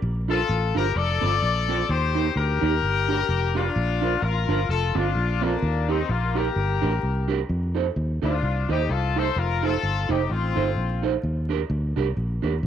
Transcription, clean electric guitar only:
0.28 D4 F4 A#4
0.75 D4 F4 A#4
1.21 C4 F4 A4
1.68 C4 F4 A4
2.15 D#4 G4 A#4
2.61 D#4 G4 A#4
3.08 D4 G4 A#4
3.55 D4 G4 A#4
4.01 D4 F4 A#4
4.48 D4 F4 A#4
4.95 C4 F4 A4
5.41 C4 F4 A4
5.89 D#4 G4 A#4
6.35 D#4 G4 A#4
6.55 muted clean electric guitar stroke
6.82 D4 G4 A#4
7.28 D4 G4 A#4
7.75 D#4 A4 C5
8.22 D#4 A4 C5
8.69 D#4 A4 C5
9.16 D#4 A4 C5
9.63 D#4 A4 C5
10.09 D#4 A4 C5
10.55 D#4 A4 C5
11.03 D#4 A4 C5
11.49 D4 G4 A#4
11.96 D4 G4 A#4
12.42 D4 G4 A#4

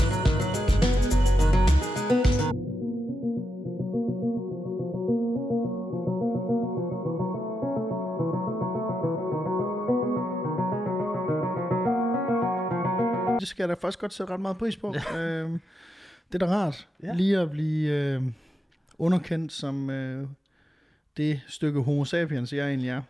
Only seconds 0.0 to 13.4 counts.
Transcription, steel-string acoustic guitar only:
0.11 F#3
0.25 D#3
0.40 F#3
0.54 G#3
0.82 B3
0.97 G#3
1.11 F#3
1.39 D#3
1.53 F#3
1.68 D#4
1.81 G#4
1.96 G#3
2.10 B3
2.24 B3
2.39 D#3
2.52 F3
2.67 F#3
2.81 A#3
3.08 C#4
3.22 A#3
3.36 F#3
3.65 F3
3.79 F#3
3.93 A#3
4.08 F#3
4.22 A#3
4.36 F#3
4.51 F3
4.65 F#3
4.79 F3
4.93 F#3
5.08 A#3
5.35 C#4
5.50 A#3
5.64 F#3
5.92 F3
6.07 F#3
6.21 A#3
6.35 F#3
6.49 A#3
6.63 F#3
6.76 F3
6.91 F#3
7.05 E3
7.19 F#3
7.34 A3
7.62 C#4
7.76 A3
7.90 F#3
8.19 E3
8.33 F#3
8.47 A3
8.61 F#3
8.75 A3
8.89 F#3
9.03 E3
9.17 F#3
9.31 D#3
9.45 F#3
9.59 G#3
9.88 B3
10.02 G#3
10.16 F#3
10.44 D#3
10.58 F#3
10.72 G#3
10.86 F#3
10.99 G#3
11.14 F#3
11.28 D#3
11.43 F#3
11.56 F3
11.71 F#3
11.85 A#3
12.14 C#4
12.28 A#3
12.42 F#3
12.70 F3
12.84 F#3
12.98 A#3
13.13 F#3
13.27 A#3

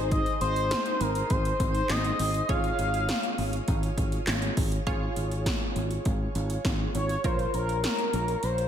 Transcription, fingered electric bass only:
Already playing: G#1
0.41 G#1
1.01 G#1
1.30 G#1
1.60 G#1
1.90 G#1
2.19 G#1
2.49 G#1
2.79 G#1
3.38 G#1
3.68 G#1
3.98 G#1
4.27 G#1
4.57 G#1
4.87 G#1
5.17 G#1
5.76 G#1
6.06 G#1
6.35 G#1
6.65 G#1
6.95 G#1
7.24 A#1
7.54 A#1
8.13 A#1
8.43 A#1

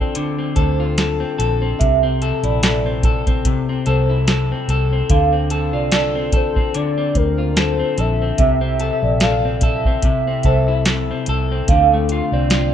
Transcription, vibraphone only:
0.56 C5
1.79 E5
2.44 D5
3.86 C5
5.10 F5
5.73 D5
7.15 C5
8.39 E5
9.03 D5
10.45 C5
11.69 F5
12.33 D5

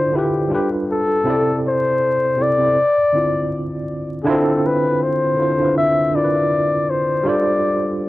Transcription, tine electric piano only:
Already playing: D3 D4 E4 F4 C5 D5
0.12 D3 D4 E4
0.17 F4 B4
0.48 G3 D4 F4
0.53 A4 B4
1.24 C3 C4 E4
1.28 A4 D5
2.37 C3 C4 E4
2.41 A4 D5
2.58 C3 C4 E4
2.63 A4 D5
3.13 D3 C4 E4
3.17 F4 D5
4.24 D3 D4 E4
4.28 C4 F4
5.37 D3 D4 E4
5.41 F4 C5
5.58 D3 D4 E4
5.63 F4 B4
6.12 D3 D4 E4
6.17 F4 A#4
6.24 B4
7.23 G3 D4 F4
7.27 A4 C5

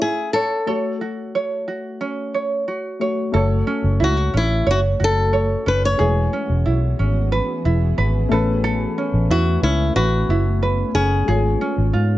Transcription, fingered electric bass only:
3.34 F#1
3.84 F#1
4.01 C#2
4.34 A1
4.66 F#1
5.00 F#1
5.67 F#1
6.00 E1
6.49 E1
6.66 B1
6.99 G#1
7.65 E1
7.98 G#1
8.31 A1
9.13 A1
9.30 E2
9.62 C#2
9.96 A1
10.28 F#1
10.94 F#1
11.28 G#1
11.78 G#1
11.94 G#2

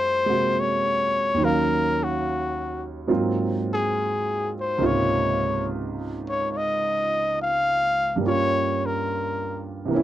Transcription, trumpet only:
Already playing: C5
0.60 C#5
1.44 A#4
2.03 F#4
3.73 G#4
4.60 C5
4.86 C#5
6.29 C#5
6.51 C#5
6.57 D#5
7.42 F5
8.27 C#5
8.86 A#4

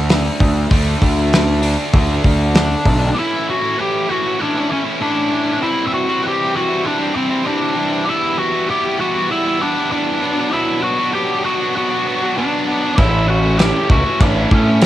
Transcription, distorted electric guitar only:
Already playing: D3 A3 D4
0.70 D3 A3 D4
1.62 D3 A3 D4
3.15 A2 E3 A3 C#4 E4
3.61 A3 C#4 E4
3.76 A2 E3 A3 C#4 E4
4.08 E3 A3 C#4 E4
4.22 A3 C#4 E4
4.38 E3 A3 C#4 E4
4.55 A3 C#4 E4
4.68 E3 A3 C#4 E4
4.84 A3 C#4 E4
5.00 A2 E3 A3 C#4 E4
5.29 E3 A3 C#4 E4
5.44 A3 C#4 E4
5.59 C3 E3 G3 C4 E4
6.06 G3 C4 E4
6.22 C3 E3 G3 C4 E4
6.53 E3 G3 C4 E4
6.68 G3 C4 E4
6.84 E3 G3 C4 E4
6.99 G3 C4 E4
7.14 E3 G3 C4 E4
7.30 G3 C4 E4
7.45 C3 E3 G3 C4 E4
7.76 E3 G3 C4 E4
7.90 G3 C4 E4
8.05 E3 G3 B3 E4
8.52 G3 B3 E4
8.67 E3 G3 B3 E4
8.99 E3 G3 B3 E4
9.14 G3 B3 E4
9.29 E3 G3 B3 E4
9.45 G3 B3 E4
9.59 E3 G3 B3 E4
9.75 G3 B3 E4
9.90 E3 G3 B3 E4
10.21 B2 F#3 B3 D4
10.35 F#3 B3 D4
10.51 B2 F#3 B3 D4
10.97 F#3 B3 D4
11.12 B2 F#3 B3 D4
11.43 B2 F#3 B3 D4
11.59 F#3 B3 D4
11.75 B2 F#3 B3 D4
11.90 F#3 B3 D4
12.06 B2 F#3 B3 D4
12.21 F#3 B3 D4
12.36 B2 F#3 B3 D4
12.67 B2 F#3 B3 D4
12.82 F#3 B3 D4
12.97 A2 E3 A3 C#4 E4
13.43 A3 C#4 E4
13.58 A2 E3 A3 C#4 E4
13.88 E3 A3 C#4 E4
14.04 A3 C#4 E4
14.20 E3 A3 C#4 E4
14.35 A3 C#4 E4
14.51 E3 A3 C#4 E4
14.65 A3 C#4 E4
14.81 A2 E3 A3

